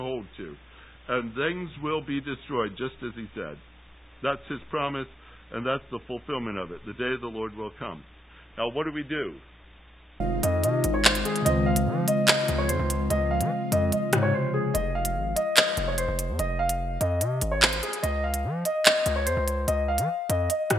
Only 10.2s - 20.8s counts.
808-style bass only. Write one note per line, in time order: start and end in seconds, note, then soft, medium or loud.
10.20 10.41 F1 loud
10.43 10.65 F2 loud
10.64 10.83 C3 loud
10.84 11.24 G#1 loud
11.46 11.88 C#2 loud
11.87 12.07 F3 loud
12.49 12.71 C#2 loud
12.69 12.79 F2 loud
12.80 13.09 C#2 loud
13.10 13.43 C#2 loud
13.41 13.51 F3 loud
13.72 13.92 F2 loud
14.13 14.33 G#2 loud
14.75 15.17 F1 loud
15.16 15.35 G#1 loud
15.77 16.07 F1 loud
16.08 16.30 F1 loud
16.29 16.39 F2 loud
16.39 16.98 F1 loud
17.01 17.23 F2 loud
17.21 17.41 C3 loud
17.42 17.81 G#1 loud
18.03 18.46 C#2 loud
18.45 18.64 F3 loud
19.06 19.28 C#2 loud
19.27 19.36 F2 loud
19.37 19.67 C#2 loud
19.68 20.00 C#2 loud
19.99 20.08 F3 loud
20.29 20.49 F2 loud
20.71 20.78 G#2 loud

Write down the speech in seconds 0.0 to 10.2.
hold to. And things will be destroyed, just as He said. That's His promise, and that's the fulfillment of it. The day of the Lord will come. Now, what do we do?